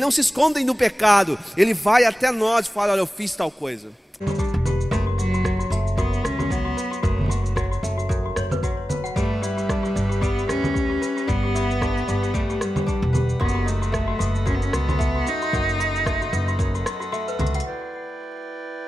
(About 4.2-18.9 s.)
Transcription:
Already playing: G3 D4 E4 B4
4.27 G4, low conga, cabasa
4.30 cabasa
4.35 D4, kick, cabasa
4.39 G4, cabasa
4.44 cabasa
4.48 cabasa
4.54 E1
4.65 G4 B4, low conga, cabasa
4.81 cabasa
4.91 F#1 F#2 A3 F#4 B4, kick, cabasa
5.07 F#4
5.18 F#3 F#4, cabasa
5.34 F#4, cabasa
5.44 F#3, kick, cross-stick, cabasa
5.59 F#4, cabasa
5.70 F#1 A3 F#4, cabasa
5.87 cabasa
5.97 F#2 B3 F#4, kick, cabasa
6.13 cabasa
6.24 C#2 C#4 F#4, cross-stick, cabasa
6.39 F#4, low conga, cabasa
6.50 F#3 B3, kick, cabasa
6.65 F#4
6.77 B4, cabasa
6.91 F#4, cabasa
7.03 F#1 F#2 A3 F#4 B4, kick, cabasa
7.19 low conga
7.21 low conga
7.24 low conga
7.26 low conga
7.28 F#4, low conga, cabasa
7.46 cabasa
7.56 F#3 F#4, kick, cross-stick, cabasa
7.72 F#4, cabasa
7.83 F#1 A3, cabasa
7.98 F#4, cabasa
8.09 F#2, kick, cabasa
8.26 F#4
8.36 F#1 C#5, cross-stick, cabasa
8.51 B4, low conga, cabasa
8.63 F#3 F#4, kick, cabasa
8.89 B4, low conga, cabasa
9.04 F#5, cabasa
9.16 G1 G3 A3 G4 B4 E5 B5, kick, cabasa
9.42 G3 E4 G4, cabasa
9.57 G4, cabasa
9.69 D4, kick, cross-stick, cabasa
9.83 G4, cabasa
9.95 G1 D4, cabasa
10.09 G4, cabasa
10.21 G3 B3 G4, kick, cabasa
10.39 cabasa
10.48 D2 C#4 G4, cross-stick, cabasa
10.64 low conga, cabasa
10.74 G4, kick, cabasa
10.90 G4
11.02 B4, cabasa
11.17 G4, cabasa
11.28 G1 G3 B3 B4 F#5, kick, cabasa
11.44 G4
11.55 E4 G4, cabasa
11.71 cabasa
11.81 D4 G4, kick, cross-stick, cabasa
11.97 cabasa
12.08 G1 D4 G4, cabasa
12.23 G4, cabasa
12.34 G3 A3, kick, cabasa
12.50 G4, cabasa
12.61 G3, cross-stick, cabasa
12.76 G4, low conga, cabasa
12.87 D4 G4, kick, cabasa
13.02 E1
13.13 G4 B4, low conga, cabasa
13.29 cabasa
13.40 F#1 F#2 B3 F#4 A4 D#5, kick
13.49 cabasa
13.55 F#4
13.66 A3 D#4, cabasa
13.82 F#4, cabasa
13.92 A3, kick, cross-stick, cabasa
14.08 F#4
14.19 F#1 B3 F#4, cabasa
14.35 cabasa
14.46 F#2 C#4 F#4, kick, cabasa
14.55 B3
14.62 C#4, cabasa
14.73 C#2 B3 F#4, cross-stick, cabasa
14.89 F#4, low conga, cabasa
14.99 A3, kick, cabasa
15.15 F#4
15.26 D#4 F#4, cabasa
15.42 F#4, cabasa
15.53 F#1 F#2 F#4, kick, cabasa
15.69 cabasa
15.79 D#4 F#4, cabasa
15.96 cabasa
16.06 A3 F#4, kick, cross-stick, cabasa
16.22 F#4, cabasa
16.33 F#1 B3, cabasa
16.48 F#4, cabasa
16.59 F#2, kick, cabasa
16.75 F#4, cabasa
16.86 F#4, cross-stick, cabasa
17.00 F#4, cabasa
17.12 A3 F#4, cabasa
17.28 B4, cabasa
17.39 C#2 F#4, closed hi-hat, low conga
17.47 closed hi-hat
17.54 F#5, closed hi-hat
17.60 closed hi-hat
17.66 E4 B4 D5 G5

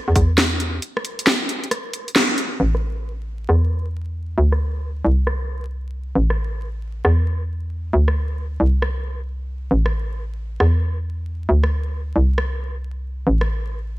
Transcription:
0.08 E2
0.16 E2, kick, open hi-hat
0.38 snare, closed hi-hat
0.60 open hi-hat
0.82 closed hi-hat
0.97 cross-stick
1.05 open hi-hat
1.19 closed hi-hat
1.27 snare, closed hi-hat
1.49 open hi-hat
1.64 closed hi-hat
1.71 cross-stick, closed hi-hat
1.93 open hi-hat
2.08 open hi-hat
2.16 snare, closed hi-hat
2.38 open hi-hat
2.60 A1
2.75 cross-stick
3.49 E2, cross-stick
4.38 D2
4.52 cross-stick
5.04 C2
5.27 cross-stick
6.16 A1
6.30 cross-stick
7.05 E2, cross-stick
7.93 D2
8.08 cross-stick
8.60 C2
8.82 cross-stick
9.71 A1
9.86 cross-stick
10.60 E2, cross-stick
11.49 D2
11.64 cross-stick
12.16 C2
12.38 cross-stick
13.27 A1
13.41 cross-stick

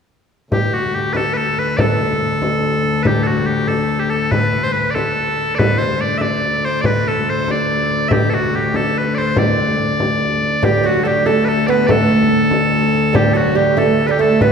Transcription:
0.52 D2 G4, frame drum
0.73 F#4, frame drum
0.95 G4
1.13 A4 B4, frame drum
1.33 A4 B4
1.58 B4, frame drum
1.77 A4 D5, frame drum
2.00 frame drum
2.42 frame drum
2.84 frame drum
3.03 B4, frame drum
3.07 G4
3.24 F#4 A4, frame drum
3.46 G4
3.68 A4, frame drum
4.00 G4
4.10 A4, frame drum
4.31 B4, frame drum
4.53 frame drum
4.64 C5
4.72 B4, frame drum
4.90 D5
4.94 A4, frame drum
5.17 frame drum
5.55 D2 B4 D5
5.59 frame drum
5.78 C5, frame drum
6.01 D5
6.18 D5 E5, frame drum
6.64 C5, frame drum
6.81 D5, frame drum
6.86 B4
7.06 A4, frame drum
7.29 C5
7.48 D5, frame drum
7.90 frame drum
8.09 G4 E5, frame drum
8.30 A4, frame drum
8.35 F#4
8.56 G4
8.74 A4, frame drum
8.98 B4
9.15 C5 D5, frame drum
9.36 D5, frame drum
10.00 frame drum
10.63 D2 G3 G4, frame drum
10.84 F#3 F#4, frame drum
11.04 G3 G4 A4
11.26 A3 A4, frame drum
11.45 A4 B4
11.67 B3 B4 D5, frame drum
11.87 A3 A4 D5, frame drum
12.10 frame drum
12.51 frame drum
12.94 frame drum
13.13 G3 G4, frame drum
13.34 F#3 F#4 A4, frame drum
13.55 G3 G4
13.77 A3 A4, frame drum
14.07 G3 B4
14.11 G4
14.19 A3 A4, frame drum
14.41 B3 B4, frame drum

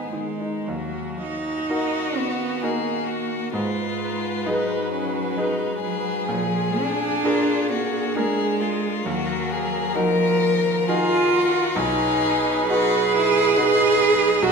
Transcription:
Already playing: G#2 D#3 B3 D#4 G#4 B4 D#5
0.13 D#3 G#3
0.41 D#4
0.67 D#2 F#3 F#4
1.22 D#4
1.69 D#4 F#4 A#4
2.17 B3
2.62 A#3 D#4 F#4 G#4 A#4
3.07 F#4
3.53 G#2 G#3 F4 B4
4.46 F#3 D#4 G#4 B4
4.93 C#4
5.37 D#4 G#4 B4
5.82 F#3 G#4
6.28 A#2 F3 G#4
6.80 D4
7.24 D4 F4 G#4 A#4
7.71 A#3 F#4
8.15 G#3 D4 G#4 A#4
8.61 F4
9.05 D#2 F#3 F#4 A#4
9.51 G#4
9.95 F3 D#4 F#4 A#4
10.88 D#4 F4 F#4 G#4 A#4
11.34 F#4
11.75 B1 D#4 G#4 B4
12.67 D#4 F#4 G#4 B4
13.15 E4
13.57 D#4 F#4 B4
14.42 B1 D#4 F#4 A4

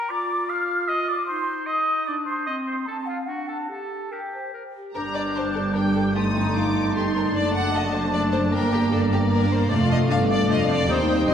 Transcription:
Already playing: A#4
0.10 F4 D5 D6
0.49 F5 F6
0.88 D#5 D#6
1.08 D5 D6
1.27 D#4 C5 C6
1.66 D#5 D#6
2.06 D4 D5 D6
2.26 C5 C6
2.46 C4 D#5 D#6
2.66 C5 C6
2.86 C4 A4 A5
3.07 F4 F5
3.28 D4 F#4 F#5
3.48 A4 A5
3.70 G4 A4 A5
4.11 G4 A#4 G5
4.33 C5
4.53 A#4
4.75 G4
4.94 G1 G2 G3 D4 A#4 G5 A#5 D6
5.15 D5
5.35 C5 A5
5.55 A4
5.74 G3 D4 A#4 G5
5.94 A4
6.15 A3 D#4 G4 A5 C6 D#6
6.35 D#4
6.55 F4 D6
6.74 D#4
6.95 A3 D#4 G4 C6
7.16 A#4
7.34 F#1 F#2 A3 D4 D5 A5 D6
7.54 F#5
7.74 D#5
7.94 C5
8.12 A3 D4 D5
8.33 C5
8.51 G1 G2 A#3 D4 A#4 G5 A#5
8.73 G4
8.91 A4 D5
9.12 G4
9.31 A#3 D4 A#4
9.52 C5
9.68 F1 F2 A3 D4 F4 D5 F5 A5 D6
9.89 A3 D#5 A5 D6
10.08 G1 G2 A3 D4 D5 F5 A5 D6
10.28 A3 D5 A5 D6
10.48 F1 F2 F3 A3 D4 D#5 F5 A5 D6
10.67 A3 D5 A5 D6
10.86 D#2 G3 C4 D#4 G5 D#6
10.91 C5
11.08 C4 D#4 G5 D#6
11.27 F1 F2 G3 C4 D4 D#4 D#5 G5 C6 D#6

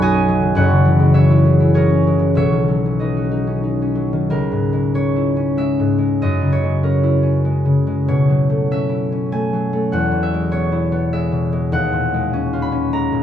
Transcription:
Already playing: B1 F#2 D#3 F#3 C#4 D#4 C#5 E5 F#5 B5
0.02 F#4 D#5 G#5
0.14 C#4
0.28 F#3
0.42 D#3
0.55 F#1 F#2 C#5 F#5
0.70 C#3
0.85 E3
1.00 G#3
1.14 C#4 C#5 E5
1.30 E4
1.45 G#4
1.60 E4
1.74 G#4 A#4 C#5
1.90 C#4
2.07 G#3
2.19 E3
2.35 B1 B2 C#5 E5
2.53 D#3
2.68 F#3
2.86 C#4
3.00 D#4 B4 D#5
3.17 F#4
3.32 D#4
3.47 C#4
3.63 D#4
3.82 C#4
3.95 F#3
4.13 D#3
4.30 C#2 A#4
4.52 G#2
4.73 G#3
4.94 C#4 C#5
5.16 E4
5.37 C#4
5.57 G#3 E5
5.80 G#2
5.98 G#3
6.22 F#2 D#5
6.41 C#3
6.52 C#5
6.63 G#3
6.83 C#4 A#4
7.03 E4
7.23 C#4
7.45 G#3
7.65 C#3
7.87 G#3
8.08 B2 C#5
8.30 F#3
8.50 A3
8.71 C#4 E5
8.89 E4
9.12 C#4
9.32 A3 G#5
9.53 F#3
9.73 A3
9.92 E2 F#5
10.12 B2
10.23 E5
10.34 G#3
10.51 B3 C#5
10.72 E4
10.92 B3
11.13 G#3 E5
11.32 B2
11.52 G#3
11.72 D#2 F#5
11.93 A#2
12.14 G#3
12.33 C#4
12.53 F4
12.62 B5
12.72 C#4
12.93 G#3 A#5
13.12 A#2

